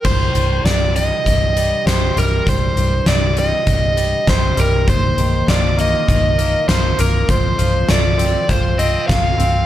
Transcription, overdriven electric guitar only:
X:1
M:4/4
L:1/8
Q:1/4=99
K:Cdor
V:1 name="Overdriven electric guitar"
c2 d e3 c B | c2 d e3 c B | c2 d e3 c B | c2 d2 c e f2 |]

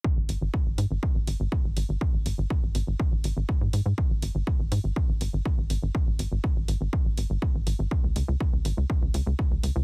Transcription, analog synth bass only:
X:1
M:4/4
L:1/16
Q:1/4=122
K:C#dor
V:1 name="Analog synth bass" clef=bass
z G,,, G,,, G,,, z G,,, G,, G,,, z G,,, G,,, G,,, z G,,, G,,, G,,, | z G,,, G,,, G,,, z G,,, G,,, G,,, z G,,, G,,, G,,, z G,, G,, G,, | z G,,, G,,, G,,, z G,,, G,, G,,, z G,,, G,,, G,,, z G,,, G,,, G,,, | z G,,, G,,, G,,, z G,,, G,,, G,,, z G,,, G,,, G,,, z G,,, G,,, G,,, |
z C,, C,, C,, z C,, G,,, C,, z C,, C,, C,, z C,, C,, C,, |]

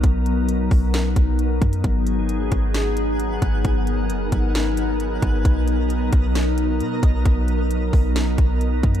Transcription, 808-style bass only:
X:1
M:4/4
L:1/8
Q:1/4=133
K:B
V:1 name="808-style bass" clef=bass
B,,,3 B,,,2 B,,,2 F,, | G,,,3 G,,,4 G,,, | G,,,2 F,,, G,,,4 G,,, | B,,,3 B,,,3 B,, B,,, |
B,,,3 B,,,2 B,,,2 F,, |]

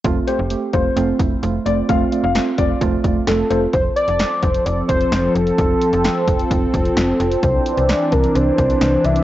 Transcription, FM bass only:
X:1
M:4/4
L:1/16
Q:1/4=130
K:F
V:1 name="FM bass" clef=bass
F,,,2 z F,,,2 z F,,,2 F,,,2 F,,,2 F,,,2 F,,,2 | F,,,2 z F,,,2 z F,,,2 F,,,2 F,,,2 F,,,2 F,,,2 | F,,,2 z F,,,2 z F,,,2 F,,,2 F,,,2 F,,,2 F,,,2 | F,,,2 z F,,,2 z F,,,2 F,,,2 F,,,2 F,,,2 F,,,2 |
C,,2 z C,,2 z C,,2 C,,2 C,,2 C,,2 C,,2 |]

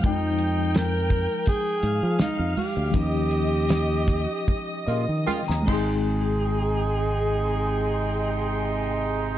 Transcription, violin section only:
X:1
M:4/4
L:1/8
Q:"Swing 16ths" 1/4=76
K:Ab
V:1 name="Violin section"
[gg']4- [gg'] [ff']3 | [ee']6- [ee'] [Agc']- | [Agc']8 |]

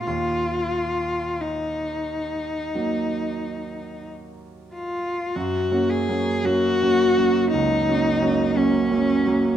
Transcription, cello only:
X:1
M:4/4
L:1/8
Q:1/4=54
K:Ebm
V:1 name="Cello"
F2 E4 z F | [K:F#] F G F2 D2 C2 |]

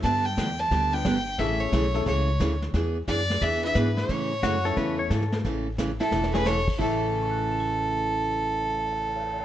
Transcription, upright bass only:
X:1
M:4/4
L:1/8
Q:"Swing" 1/4=177
K:A
V:1 name="Upright bass" clef=bass
=G,,2 E,,2 D,,2 =G,,,2 | A,,,2 B,,,2 C,,2 D,,2 | E,,2 F,,2 E,,2 G,,2 | A,,2 F,,2 E,,2 G,,2 |
A,,,4 E,,,4 | A,,,8- | A,,,8 |]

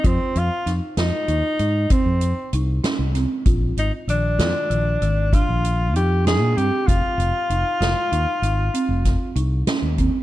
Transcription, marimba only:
X:1
M:11/8
L:1/8
Q:1/4=97
K:Fm
V:1 name="Marimba"
F2 E F E E C2 E D C | F2 E, F E, E, =D2 E D C | F2 E F E E C2 E D C |]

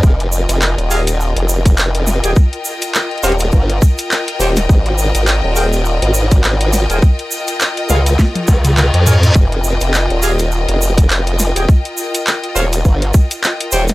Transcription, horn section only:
X:1
M:4/4
L:1/16
Q:"Swing 16ths" 1/4=103
K:Fm
V:1 name="Horn section"
z6 [GAef] z8 [GAeg] | z6 [Gcdf] z6 z [Gcdg] z | z6 [ABcg] z8 [ABca] | z6 [ABdf] z6 z [ABda] z |
z6 [GAef] z8 [GAeg] | z6 [Gcdf] z6 z [Gcdg] z |]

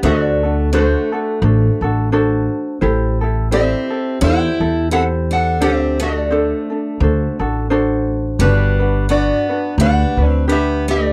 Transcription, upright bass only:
X:1
M:4/4
L:1/8
Q:"Swing" 1/4=86
K:Dmix
V:1 name="Upright bass" clef=bass
D,,4 A,,, A,,,3 | A,,,4 E,, E,,3 | D,,4 D,, A,,,3 | G,,,4 D,, D,,3 |]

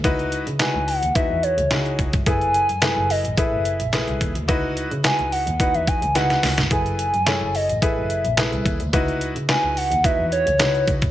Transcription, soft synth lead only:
X:1
M:4/4
L:1/16
Q:1/4=108
K:Dblyd
V:1 name="Soft synth lead"
z4 a2 _g2 _f2 d4 z2 | a6 e2 _f6 z2 | z4 a2 _g2 g _f a2 g3 z | a6 e2 _f6 z2 |
z4 a2 _g2 _f2 d4 z2 |]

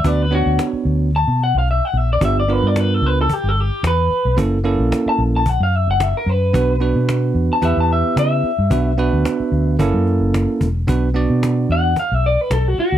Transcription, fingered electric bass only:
X:1
M:4/4
L:1/16
Q:"Swing 16ths" 1/4=111
K:Bm
V:1 name="Fingered electric bass" clef=bass
D,,3 D,, z2 D,,3 B,,2 B,,,2 z ^A,,,2 | G,,,3 G,,3 C,,2 z G,,,2 z E,,2 z B,,, | F,,,3 ^A,,, z2 A,,,3 F,,2 F,,,2 z F,,2 | B,,,3 B,,3 E,, z E,, E,,2 z C,2 z G,, |
B,,,3 D,, z2 D,,2 F,,, F,,2 F,,,2 z E,,,2 | B,,,3 B,,3 E,,2 z B,,,2 z B,,,2 z D,, |]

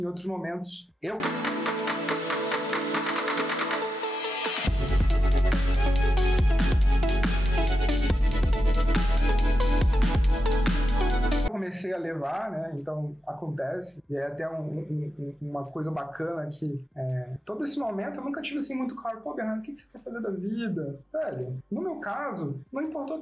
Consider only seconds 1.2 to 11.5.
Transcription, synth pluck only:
X:1
M:4/4
L:1/16
Q:"Swing 16ths" 1/4=140
K:F#m
V:1 name="Synth pluck"
[Aa]3 z [Aa]3 z [Aa]3 z [Aa]3 z | [Aa]3 z [Aa]3 z [Aa]2 [Aa]2 [Aa]2 [Aa]2 | [Ee]3 z [Ee]3 z [Cc]3 [Cc]3 [Ff]2- | [Ff] [Ee]3 z2 [Ee]2 z3 [Ee]3 [Dd]2 |
[Aa]3 z [Aa]3 z [Gg]3 [Gg]3 [Bb]2- | [Bb] [Aa]3 z2 [Aa]2 z3 [Ff]3 [Dd]2 |]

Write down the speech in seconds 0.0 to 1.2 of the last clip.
em outros momentos eu